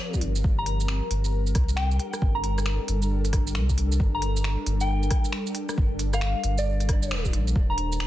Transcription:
0.00 0.44 F3 medium
0.00 1.08 C4 loud
0.00 2.14 G4 medium
0.00 8.06 A#4 medium
0.14 kick medium
0.14 shaker soft
0.21 0.43 G1 medium
0.21 open hi-hat medium
0.35 shaker medium
0.44 1.01 G1 loud
0.44 7.55 G3 medium
0.44 kick loud
0.58 0.81 A#5 medium
0.66 open hi-hat medium
0.80 shaker medium
0.85 8.06 D4 medium
0.85 finger snap loud
0.96 8.06 A4 medium
1.11 1.54 G1 loud
1.11 open hi-hat medium
1.25 shaker medium
1.47 shaker soft
1.55 1.99 C2 medium
1.55 kick loud
1.55 cross-stick soft
1.55 open hi-hat medium
1.69 shaker medium
1.76 2.01 G5 medium
1.76 finger snap loud
1.91 shaker soft
1.99 open hi-hat medium
2.13 cross-stick medium
2.13 shaker medium
2.22 2.79 G1 loud
2.22 kick loud
2.35 2.41 A#5 medium
2.43 2.53 A#5 medium
2.43 open hi-hat medium
2.58 cross-stick medium
2.58 shaker medium
2.66 finger snap loud
2.88 3.57 G1 loud
2.88 open hi-hat medium
3.02 shaker medium
3.25 open hi-hat soft
3.25 shaker soft
3.33 kick loud
3.33 cross-stick medium
3.33 open hi-hat medium
3.47 shaker medium
3.55 3.99 C2 loud
3.55 finger snap loud
3.69 kick medium
3.69 shaker soft
3.78 open hi-hat medium
3.92 shaker medium
4.00 4.57 G1 medium
4.00 kick loud
4.15 4.37 A#5 medium
4.22 open hi-hat medium
4.36 shaker medium
4.44 finger snap loud
4.66 5.10 G1 loud
4.66 open hi-hat medium
4.81 5.04 G5 medium
4.81 shaker medium
5.03 shaker soft
5.11 kick loud
5.11 cross-stick medium
5.11 open hi-hat medium
5.25 shaker medium
5.33 finger snap loud
5.47 shaker soft
5.55 open hi-hat medium
5.69 cross-stick medium
5.69 shaker medium
5.78 6.34 G1 loud
5.78 kick loud
5.99 open hi-hat medium
5.99 shaker soft
6.13 6.37 F5 loud
6.13 cross-stick medium
6.13 shaker medium
6.21 finger snap loud
6.44 7.13 G1 loud
6.44 open hi-hat medium
6.58 7.19 D5 medium
6.58 shaker medium
6.80 open hi-hat soft
6.80 shaker soft
6.89 kick loud
6.89 cross-stick medium
6.89 open hi-hat medium
7.03 shaker medium
7.11 7.34 D1 loud
7.11 finger snap loud
7.25 kick medium
7.25 shaker soft
7.33 7.54 A#1 loud
7.33 open hi-hat medium
7.48 shaker medium
7.55 8.06 D#1 loud
7.55 8.06 D#3 medium
7.55 kick loud
7.65 8.06 A#3 medium
7.70 7.93 A#5 medium
7.78 open hi-hat medium
7.92 shaker medium
8.00 finger snap loud

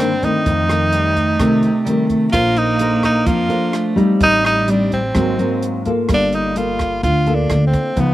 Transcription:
0.00 0.43 G2 medium
0.00 0.41 D3 medium
0.00 0.13 D#3 medium
0.00 0.13 A#3 medium
0.00 0.26 C4 loud
0.00 0.13 D4 medium
0.22 0.65 D#3 medium
0.22 0.65 A3 medium
0.22 0.66 C4 medium
0.22 2.11 D#4 loud
0.22 kick soft
0.22 closed hi-hat soft
0.46 1.37 F2 medium
0.46 1.36 F2 medium
0.46 0.94 F3 medium
0.46 kick medium
0.46 closed hi-hat soft
0.68 1.35 D#3 medium
0.68 1.35 A3 medium
0.68 1.36 C4 medium
0.68 cross-stick medium
0.68 closed hi-hat soft
0.92 1.17 G3 loud
0.92 closed hi-hat soft
1.16 1.86 A3 loud
1.16 kick soft
1.16 closed hi-hat soft
1.39 1.61 C2 medium
1.39 2.31 C3 medium
1.39 1.69 D#3 medium
1.39 1.70 A3 medium
1.39 1.70 C4 medium
1.39 kick medium
1.39 cross-stick medium
1.39 closed hi-hat soft
1.63 closed hi-hat soft
1.85 2.29 D#3 medium
1.85 2.10 G3 medium
1.85 2.30 A3 medium
1.85 2.30 C4 medium
1.85 closed hi-hat soft
2.08 2.31 A3 medium
2.08 kick soft
2.08 closed hi-hat soft
2.32 3.23 A#1 medium
2.32 3.74 A#3 loud
2.32 3.25 A#3 medium
2.32 2.76 D4 soft
2.32 2.59 F4 loud
2.32 2.76 A4 medium
2.32 2.76 C5 medium
2.32 kick medium
2.32 cross-stick medium
2.32 closed hi-hat soft
2.57 3.04 D#4 loud
2.57 closed hi-hat soft
2.79 3.47 D4 medium
2.79 3.47 A4 medium
2.79 3.47 C5 medium
2.79 closed hi-hat soft
3.03 3.28 D#4 medium
3.03 kick soft
3.03 cross-stick medium
3.03 closed hi-hat soft
3.26 3.49 F2 medium
3.26 4.19 F3 medium
3.26 3.97 F4 loud
3.26 kick medium
3.26 closed hi-hat soft
3.49 3.93 D4 medium
3.49 3.93 A4 medium
3.49 3.93 C5 medium
3.49 closed hi-hat soft
3.73 4.19 A3 loud
3.73 cross-stick medium
3.73 closed hi-hat soft
3.96 4.63 G3 medium
3.96 4.64 C4 medium
3.96 4.64 D#4 medium
3.96 kick soft
3.96 closed hi-hat soft
4.20 5.11 A1 medium
4.20 5.12 A2 medium
4.20 5.17 G3 medium
4.20 4.44 D#4 loud
4.20 kick medium
4.20 closed hi-hat soft
4.45 4.72 D#4 loud
4.45 cross-stick medium
4.45 closed hi-hat soft
4.68 4.99 G3 medium
4.68 5.00 C4 medium
4.68 4.93 D4 medium
4.68 5.00 D#4 medium
4.68 closed hi-hat soft
4.92 5.83 C4 medium
4.92 kick soft
4.92 closed hi-hat soft
5.15 5.37 G#1 medium
5.15 6.07 G#2 medium
5.15 5.35 F#3 medium
5.15 5.86 G#3 medium
5.15 5.35 A#3 medium
5.15 5.35 C4 medium
5.15 kick medium
5.15 cross-stick medium
5.15 closed hi-hat soft
5.38 5.81 F#3 medium
5.38 5.82 A#3 medium
5.38 5.82 C4 medium
5.38 closed hi-hat soft
5.63 closed hi-hat soft
5.85 6.52 A#3 medium
5.85 6.53 F4 medium
5.85 6.53 A4 medium
5.85 kick soft
5.85 closed hi-hat soft
6.08 6.99 G1 medium
6.08 7.00 G3 medium
6.08 kick medium
6.08 cross-stick medium
6.08 closed hi-hat soft
6.14 6.37 D4 loud
6.33 6.59 D#4 medium
6.33 closed hi-hat soft
6.56 7.03 A#3 medium
6.56 7.03 F4 medium
6.56 7.03 A4 medium
6.56 closed hi-hat soft
6.79 kick soft
6.79 cross-stick soft
6.79 closed hi-hat soft
7.03 7.47 D2 medium
7.03 7.94 D3 medium
7.03 7.36 F4 loud
7.03 kick soft
7.03 closed hi-hat soft
7.26 7.93 A#3 medium
7.26 7.93 F4 medium
7.26 7.94 A4 medium
7.26 closed hi-hat soft
7.35 7.66 D4 medium
7.50 7.72 D2 medium
7.50 cross-stick medium
7.50 closed hi-hat soft
7.67 8.01 C4 medium
7.73 kick medium
7.73 closed hi-hat soft
7.96 8.14 C#2 medium
7.96 8.14 C#3 medium
7.96 8.14 F3 medium
7.96 8.14 B3 medium
7.96 8.14 D#4 soft
7.96 kick medium
7.96 closed hi-hat soft
8.00 8.14 B3 medium

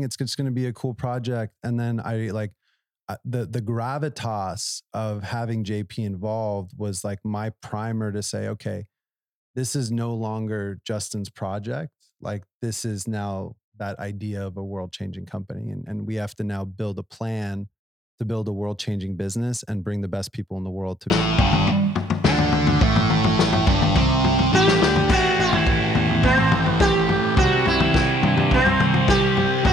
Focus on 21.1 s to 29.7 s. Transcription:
21.10 21.35 A1 medium
21.10 21.38 A2 medium
21.10 21.38 A3 medium
21.10 snare medium
21.39 21.65 G1 medium
21.39 21.66 G2 medium
21.39 21.67 G3 medium
21.39 kick loud
21.39 floor tom medium
21.53 mid tom medium
21.67 muted distorted electric guitar stroke medium
21.67 muted picked electric bass stroke soft
21.67 floor tom medium
21.96 floor tom medium
22.10 floor tom medium
22.24 22.77 D2 medium
22.24 22.80 D3 medium
22.24 22.81 D4 medium
22.24 snare medium
22.24 mid tom medium
22.38 floor tom medium
22.52 mid tom medium
22.67 floor tom medium
22.81 23.62 A1 medium
22.81 23.66 A2 medium
22.81 23.66 A3 medium
22.81 kick loud
22.81 floor tom medium
22.96 floor tom medium
23.10 mid tom medium
23.24 floor tom medium
23.39 snare medium
23.53 floor tom medium
23.66 23.93 G1 medium
23.66 23.94 G2 medium
23.66 23.94 G3 medium
23.66 kick loud
23.66 floor tom medium
23.82 mid tom medium
23.95 24.49 C2 medium
23.95 24.51 C3 medium
23.95 24.52 C4 loud
23.95 kick loud
23.95 floor tom medium
24.24 floor tom medium
24.39 floor tom medium
24.53 24.79 A1 loud
24.53 24.80 A2 medium
24.53 24.80 A3 medium
24.53 25.12 G4 loud
24.53 high tom medium
24.68 snare medium
24.81 25.08 D2 medium
24.81 25.08 D3 medium
24.81 25.09 D4 loud
24.81 snare medium
24.96 floor tom medium
25.09 25.20 A1 medium
25.09 27.35 A2 medium
25.09 27.37 E3 medium
25.09 27.37 A3 medium
25.09 25.40 F#4 medium
25.09 kick loud
25.09 floor tom medium
25.09 crash medium
25.39 25.60 A1 medium
25.39 26.27 E4 medium
25.53 floor tom medium
25.53 mid tom medium
25.67 kick medium
25.95 26.06 E2 medium
25.95 mid tom medium
26.10 26.31 E2 medium
26.23 26.67 C4 medium
26.23 kick medium
26.23 floor tom medium
26.37 26.49 A1 medium
26.37 floor tom medium
26.52 27.17 A1 medium
26.52 floor tom medium
26.52 mid tom medium
26.66 26.83 B3 medium
26.66 floor tom medium
26.80 27.38 G4 loud
26.80 kick loud
26.80 snare medium
27.09 floor tom medium
27.36 27.48 C2 medium
27.36 29.63 C3 medium
27.36 29.64 G3 medium
27.36 29.66 C4 medium
27.36 27.67 F#4 medium
27.36 kick loud
27.36 floor tom medium
27.66 27.87 C2 loud
27.66 28.55 E4 medium
27.66 floor tom medium
27.80 floor tom medium
27.80 mid tom medium
27.94 kick medium
27.94 snare medium
28.23 28.34 G2 medium
28.23 mid tom medium
28.37 28.58 G2 medium
28.37 floor tom medium
28.51 29.11 C4 medium
28.51 kick medium
28.51 floor tom medium
28.65 28.76 C2 medium
28.65 floor tom medium
28.80 29.44 C2 medium
28.80 floor tom medium
28.80 mid tom medium
28.94 floor tom medium
29.08 29.66 G4 medium
29.08 kick medium
29.08 snare medium
29.37 floor tom medium
29.64 29.72 A1 medium
29.64 29.72 A2 medium
29.64 29.72 E3 medium
29.64 29.72 A3 medium
29.64 29.72 F#4 medium
29.64 kick loud
29.64 floor tom medium

